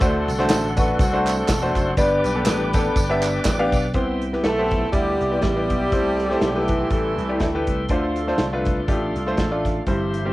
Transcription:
Already playing: A4 C6
0.00 D2 D3 A3 D4 F#4 C5 D5 F#5, kick, closed hi-hat, tambourine
0.28 C2, closed hi-hat, tambourine
0.38 A3 D4 F#4 C5, snare
0.50 A1, snare, clap, closed hi-hat, tambourine
0.76 A3 D4 F#4 B4, kick, closed hi-hat, tambourine
0.99 C2 A3 C4 F#4, kick, closed hi-hat, tambourine
1.13 A3 D4 F#4 C5
1.26 clap, closed hi-hat, tambourine
1.37 C4 F#4 A4
1.48 E1, kick, snare, clap, closed hi-hat, tambourine
1.62 A3 D4 F#4 C5
1.74 F#1 C5, kick, snare, closed hi-hat, tambourine
1.97 G1 G2 B3 D4 G4 B4 D5 G5 D6, kick, closed hi-hat, tambourine
2.24 B1, closed hi-hat, tambourine
2.35 B3 D4 G4 A4
2.46 A1, snare, clap, closed hi-hat, tambourine
2.73 B3 D4 G4 A4, kick, closed hi-hat, tambourine
2.96 G1, kick, closed hi-hat, tambourine
3.10 B3 D4 G4 E5
3.23 clap, closed hi-hat, tambourine
3.45 A1, kick, snare, clap, closed hi-hat, tambourine
3.59 B3 D4 G4 F5
3.72 B1, kick, closed hi-hat, tambourine
3.93 C2 C3 G3 B3 E4 G4 C5 E5 G5 C6, kick, closed hi-hat
4.22 closed hi-hat
4.33 B3 E4 G4 B4, snare
4.44 B1 A3 E4 A4, snare, closed hi-hat
4.58 B3 E4 G4 C5
4.71 kick, closed hi-hat
4.92 D2 G3 B3 E4 G4 B4, kick, closed hi-hat
5.21 C2, closed hi-hat
5.32 B3 E4 G4 D5
5.41 A1 G3 B3 E4 G4, kick, snare, closed hi-hat
5.56 B3 E4 G4 D5
5.70 B1, kick, closed hi-hat
5.91 C2 C3 A3 E4 G4 A4 C5 C6, kick, closed hi-hat
6.20 closed hi-hat
6.30 A3 E4 G4 C5, snare
6.41 B1, snare, closed hi-hat
6.55 A3 E4 G4 B4
6.68 E3, kick, closed hi-hat
6.90 A1 G3 A3 E4 G4 A4, kick, closed hi-hat
7.18 C2, closed hi-hat
7.29 A3 E4 G4 D5
7.40 D2, kick, snare, closed hi-hat
7.55 A3 E4 G4 B4
7.67 C2, kick, closed hi-hat
7.89 D2 D3 F3 A3 D4 F4 C5 D5 F5, kick, closed hi-hat
8.16 closed hi-hat
8.28 A3 D4 F4 C5, snare
8.38 C2, snare, closed hi-hat
8.53 A3 D4 F4 B4
8.65 kick, closed hi-hat
8.88 A1 A3 D4 F4 G4, kick, closed hi-hat
9.16 C2, closed hi-hat
9.26 A3 D4 F4 C5
9.37 A1, kick, snare, closed hi-hat
9.51 A3 D4 F4 D5
9.65 kick, snare, closed hi-hat
9.86 G1 G2 E3 G3 C4 E4 G4 C5 E5 C6, kick, closed hi-hat
10.14 closed hi-hat
10.25 G3 C4 E4 G4

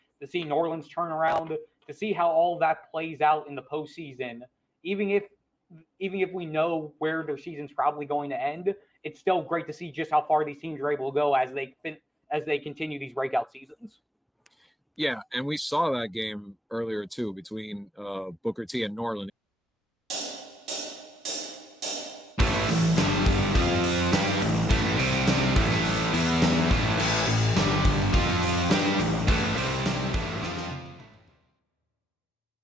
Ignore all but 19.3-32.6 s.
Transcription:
20.10 closed hi-hat
20.68 closed hi-hat
21.25 closed hi-hat
21.82 closed hi-hat
22.39 A1 A2 E3 A3, kick, open hi-hat
22.69 A1 A2 E3, snare, open hi-hat
22.96 G1 G2 D3 G3, snare, open hi-hat
23.26 kick, open hi-hat
23.54 F2 F3 C4 F4, kick, open hi-hat
23.84 open hi-hat
24.12 G2 G3 D4 G4, snare, open hi-hat
24.41 A1 A2 E3, open hi-hat
24.69 A1 A2 E3 A3, kick, open hi-hat
24.98 C2 C3 G3 C4, open hi-hat
25.27 snare, open hi-hat
25.55 A1 A2 E3 A3, kick, open hi-hat
25.71 snare
25.85 open hi-hat
26.13 E2 E3 B3 E4, open hi-hat
26.42 snare, open hi-hat
26.70 A1 A2 E3 A3, kick, open hi-hat
26.98 A1 A2 E3 A3, crash
27.28 A1 A2 E3, open hi-hat
27.55 G1 G2 D3 G3, snare, open hi-hat
27.85 kick, open hi-hat
28.13 F2 F3 C4 F4, kick, open hi-hat
28.43 open hi-hat
28.70 G2 G3 D4 G4, snare, open hi-hat
29.00 A1 A2 E3, open hi-hat
29.27 A1 A2 E3 A3, kick, open hi-hat
29.57 C2 C3 G3 C4, open hi-hat
29.86 snare, open hi-hat
30.13 A1 A2 E3 A3, kick, open hi-hat
30.42 F2 F3 C4 F4, snare
30.57 snare
30.71 high tom
30.86 high tom
30.99 A1 A2 E3 A3, mid tom
31.14 mid tom
31.28 C2 C3 G3 C4, floor tom
31.43 floor tom

